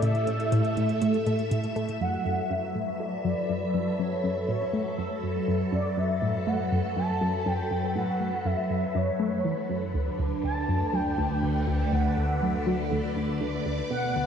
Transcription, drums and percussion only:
0.02 closed hi-hat, high tom
0.15 closed hi-hat
0.27 closed hi-hat, high tom
0.40 closed hi-hat
0.52 closed hi-hat, high tom
0.65 closed hi-hat
0.77 closed hi-hat, high tom
0.89 closed hi-hat
1.02 closed hi-hat, high tom
1.14 closed hi-hat
1.26 closed hi-hat, high tom
1.39 closed hi-hat
1.51 closed hi-hat, high tom
1.64 closed hi-hat
1.76 closed hi-hat, high tom
1.89 closed hi-hat

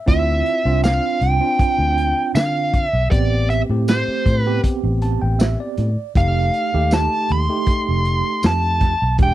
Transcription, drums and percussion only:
0.08 kick, closed hi-hat
0.46 closed hi-hat
0.84 snare, closed hi-hat, tambourine
1.21 closed hi-hat
1.59 kick, closed hi-hat
1.98 closed hi-hat
2.35 snare, closed hi-hat, tambourine
2.74 kick, closed hi-hat
3.12 kick, closed hi-hat
3.50 closed hi-hat
3.88 snare, closed hi-hat, tambourine
4.26 kick, closed hi-hat
4.64 kick, closed hi-hat
5.02 closed hi-hat
5.40 snare, closed hi-hat, tambourine
5.78 closed hi-hat
6.15 kick, closed hi-hat
6.54 closed hi-hat
6.91 snare, closed hi-hat, tambourine
7.29 closed hi-hat
7.66 kick, closed hi-hat
8.05 closed hi-hat
8.43 snare, closed hi-hat, tambourine
8.81 kick, snare, closed hi-hat
9.18 kick, closed hi-hat

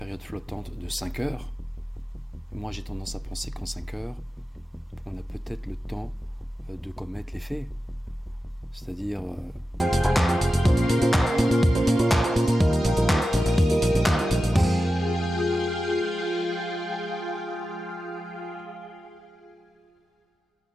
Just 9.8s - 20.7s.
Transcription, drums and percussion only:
9.80 closed hi-hat
9.93 closed hi-hat
10.04 closed hi-hat
10.16 kick, clap, closed hi-hat
10.29 closed hi-hat
10.41 closed hi-hat
10.54 closed hi-hat
10.65 kick, closed hi-hat
10.77 closed hi-hat
10.90 closed hi-hat
11.02 closed hi-hat
11.14 kick, clap, closed hi-hat
11.27 closed hi-hat
11.38 closed hi-hat
11.51 closed hi-hat
11.63 kick, closed hi-hat
11.75 closed hi-hat
11.87 closed hi-hat
11.99 closed hi-hat
12.12 kick, clap, closed hi-hat
12.24 closed hi-hat
12.36 closed hi-hat
12.48 closed hi-hat
12.61 kick, closed hi-hat
12.73 closed hi-hat
12.85 closed hi-hat
12.97 closed hi-hat
13.09 kick, clap, closed hi-hat
13.22 closed hi-hat
13.33 closed hi-hat
13.46 closed hi-hat
13.58 kick, closed hi-hat
13.70 closed hi-hat
13.82 closed hi-hat
13.95 closed hi-hat
14.06 kick, clap, closed hi-hat
14.19 closed hi-hat
14.31 closed hi-hat
14.44 closed hi-hat
14.56 kick, floor tom, crash

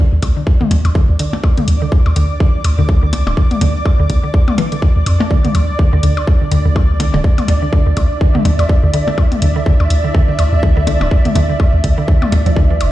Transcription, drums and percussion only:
0.23 kick, closed hi-hat, percussion blips
0.47 kick
0.61 high tom
0.71 closed hi-hat, percussion blips
0.85 closed hi-hat, percussion blips
0.95 kick
1.19 closed hi-hat
1.33 percussion blips
1.44 kick, percussion blips
1.57 closed hi-hat, high tom
1.68 closed hi-hat
1.92 kick
2.06 percussion blips
2.16 closed hi-hat
2.40 kick
2.64 closed hi-hat, percussion blips
2.89 kick
3.13 closed hi-hat, percussion blips
3.27 percussion blips
3.37 kick
3.51 closed hi-hat, high tom
3.61 closed hi-hat, percussion blips
3.85 kick, percussion blips
4.10 kick, closed hi-hat
4.34 kick
4.48 high tom, percussion blips
4.58 closed hi-hat, percussion blips
4.72 closed hi-hat
4.82 kick
5.06 closed hi-hat, percussion blips
5.20 percussion blips
5.31 kick
5.45 closed hi-hat, high tom
5.55 closed hi-hat, percussion blips
5.79 kick
6.03 closed hi-hat
6.17 percussion blips
6.27 kick
6.52 closed hi-hat
6.76 kick, percussion blips
7.00 closed hi-hat, percussion blips
7.14 percussion blips
7.24 kick
7.38 closed hi-hat, high tom, percussion blips
7.48 closed hi-hat, percussion blips
7.73 kick
7.97 kick, closed hi-hat, percussion blips
8.21 kick
8.35 high tom
8.45 closed hi-hat, percussion blips
8.59 closed hi-hat, percussion blips
8.69 kick
8.94 closed hi-hat
9.08 percussion blips
9.18 kick, percussion blips
9.32 closed hi-hat, high tom
9.42 closed hi-hat
9.66 kick
9.80 percussion blips
9.90 closed hi-hat
10.15 kick
10.39 closed hi-hat, percussion blips
10.63 kick
10.87 closed hi-hat, percussion blips
11.01 percussion blips
11.11 kick
11.25 closed hi-hat, high tom
11.35 closed hi-hat, percussion blips
11.60 kick, percussion blips
11.84 kick, closed hi-hat
12.08 kick
12.22 high tom, percussion blips
12.32 closed hi-hat, percussion blips
12.46 closed hi-hat
12.56 kick
12.81 closed hi-hat, percussion blips

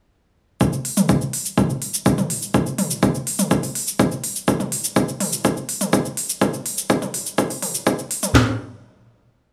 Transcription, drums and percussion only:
0.61 kick, shaker
0.73 shaker
0.85 open hi-hat
0.97 mid tom, shaker
1.09 kick, shaker
1.21 shaker
1.33 open hi-hat
1.46 shaker
1.58 kick, mid tom, shaker
1.70 shaker
1.82 open hi-hat
1.94 shaker
2.06 kick, shaker
2.18 mid tom, shaker
2.30 open hi-hat
2.42 shaker
2.54 kick, shaker
2.66 shaker
2.78 mid tom, open hi-hat
2.91 shaker
3.03 kick, shaker
3.15 shaker
3.27 open hi-hat
3.39 mid tom, shaker
3.51 kick, shaker
3.63 open hi-hat, shaker
3.75 open hi-hat
3.87 shaker
3.99 kick, mid tom, shaker
4.12 shaker
4.24 open hi-hat
4.36 shaker
4.48 kick, shaker
4.60 mid tom, shaker
4.72 open hi-hat
4.84 shaker
4.96 kick, shaker
5.08 shaker
5.20 mid tom, open hi-hat
5.33 shaker
5.45 kick, shaker
5.57 shaker
5.69 open hi-hat
5.81 mid tom, shaker
5.93 kick, shaker
6.05 shaker
6.17 open hi-hat
6.29 shaker
6.41 kick, mid tom, shaker
6.54 shaker
6.66 open hi-hat
6.78 shaker
6.90 kick, shaker
7.02 mid tom, shaker
7.14 open hi-hat
7.26 shaker
7.38 kick, shaker
7.50 open hi-hat, shaker
7.62 mid tom, open hi-hat
7.75 shaker
7.87 kick, shaker
7.99 shaker
8.11 open hi-hat
8.23 mid tom, shaker
8.35 snare, clap

